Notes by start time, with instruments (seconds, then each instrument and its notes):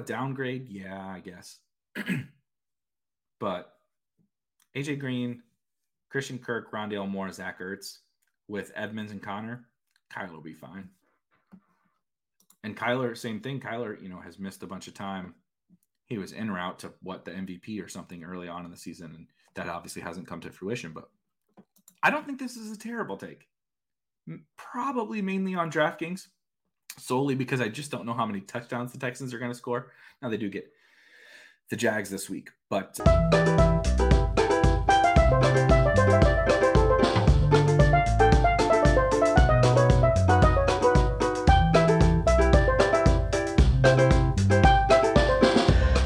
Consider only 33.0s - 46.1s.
33.06 fingered electric bass E2, steel pan E5, kick, closed hi-hat
33.19 fingered electric bass E3
33.32 ukulele E4 G4 B4, steel pan D5, cross-stick, closed hi-hat
33.46 ukulele E4 G4 B4, closed hi-hat
33.58 steel pan E5, kick, closed hi-hat
33.84 fingered electric bass B1, closed hi-hat
33.97 ukulele E4 G4 B4, closed hi-hat
34.11 kick, closed hi-hat
34.37 ukulele E4 G4 A4, cross-stick, closed hi-hat
34.49 ukulele E4 G4 B4, closed hi-hat
34.63 kick, closed hi-hat
34.88 ukulele E4 G4 B4, steel pan G5, closed hi-hat
35.03 steel pan F5, closed hi-hat
35.16 fingered electric bass C2, steel pan E5, kick, closed hi-hat
35.29 fingered electric bass C3, steel pan C5
35.41 ukulele E4 G4 C5, steel pan D5, cross-stick, closed hi-hat
35.54 ukulele E4 G4 C5, closed hi-hat
35.69 steel pan E5, kick, closed hi-hat
35.86 steel pan D5
35.94 fingered electric bass G2, steel pan C5, closed hi-hat
36.07 ukulele E4 G4 C5, closed hi-hat
36.13 steel pan E5
36.22 steel pan D5, kick, closed hi-hat
36.37 steel pan E5
36.46 ukulele E4 G4 C5, cross-stick, closed hi-hat
36.50 steel pan D5
36.61 ukulele E4 G4 C5, steel pan C5, closed hi-hat
36.75 steel pan A4, kick, closed hi-hat
36.90 steel pan C5
36.99 ukulele E4 G4 D5, snare
37.16 floor tom
37.27 fingered electric bass D2, kick, closed hi-hat
37.41 fingered electric bass D3
37.51 ukulele D4 F4 A4, cross-stick, closed hi-hat
37.66 ukulele D4 F4 A4, closed hi-hat
37.79 steel pan D5, kick, closed hi-hat
37.93 steel pan F5
38.06 fingered electric bass A1, closed hi-hat
38.19 ukulele D4 F4 A4, steel pan G5, closed hi-hat
38.32 kick, closed hi-hat
38.44 steel pan F5
38.58 ukulele D4 F4 A4, cross-stick, closed hi-hat
38.70 ukulele D4 F4 A4, steel pan E5, closed hi-hat
38.83 steel pan D5, kick, closed hi-hat
38.97 steel pan C5
39.11 ukulele D4 F4 A4, closed hi-hat
39.22 steel pan E5, closed hi-hat
39.36 fingered electric bass B1, steel pan F#5, kick, closed hi-hat
39.49 fingered electric bass B2, steel pan D#5
39.63 ukulele D#4 F#4 B4, cross-stick, closed hi-hat
39.75 ukulele D#4 F#4 B4, steel pan C#5, closed hi-hat
39.90 kick, closed hi-hat
40.03 steel pan E5
40.16 fingered electric bass F#2, closed hi-hat
40.28 ukulele D#4 F#4 B4, steel pan F#5, closed hi-hat
40.42 steel pan D#5, kick, closed hi-hat
40.57 steel pan C#5
40.67 ukulele D#4 F#4 B4, cross-stick, closed hi-hat
40.81 ukulele D#4 F#4 B4, steel pan B4, closed hi-hat
40.95 kick, closed hi-hat
41.20 ukulele D#4 F#4 B4, closed hi-hat
41.35 closed hi-hat
41.47 fingered electric bass E2, steel pan G5, kick, closed hi-hat
41.60 fingered electric bass E3
41.73 ukulele E4 G4 B4, steel pan E5, cross-stick, closed hi-hat
41.87 ukulele E4 G4 A4, closed hi-hat
42.00 kick, closed hi-hat
42.26 fingered electric bass B1, steel pan E5, closed hi-hat
42.38 ukulele E4 G4 B4, closed hi-hat
42.53 steel pan D5, kick, closed hi-hat
42.68 steel pan C5
42.79 ukulele E4 G4 B4, steel pan D5, cross-stick, closed hi-hat
42.92 ukulele E4 G4 B4, steel pan E5, closed hi-hat
43.06 kick, closed hi-hat
43.32 ukulele E4 G4 D5, closed hi-hat
43.46 closed hi-hat
43.58 fingered electric bass C2, kick, closed hi-hat
43.72 fingered electric bass C3
43.84 ukulele E4 G4 C5, cross-stick, closed hi-hat
43.97 ukulele E4 G4 C5, closed hi-hat
44.11 kick, closed hi-hat
44.37 fingered electric bass G2, closed hi-hat
44.50 ukulele E4 G4 C5, closed hi-hat
44.64 steel pan G5, kick, closed hi-hat
44.89 ukulele E4 G4 C5, steel pan E5, cross-stick, closed hi-hat
45.02 ukulele E4 G4 A4, closed hi-hat
45.16 steel pan D5, kick, snare
45.29 steel pan C5
45.41 ukulele E4 G4 C5, snare
45.56 snare
45.69 fingered electric bass C2, kick, crash
45.95 cross-stick, closed hi-hat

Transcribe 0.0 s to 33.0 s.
a downgrade? Yeah, I guess. but AJ Green, Christian Kirk, Rondale Moore, Zach Ertz with Edmonds and Connor, Kyler will be fine. And Kyler, same thing. Kyler, you know, has missed a bunch of time. He was en route to what the MVP or something early on in the season, and that obviously hasn't come to fruition. But I don't think this is a terrible take. Probably mainly on DraftKings, solely because I just don't know how many touchdowns the Texans are going to score. Now they do get the Jags this week, but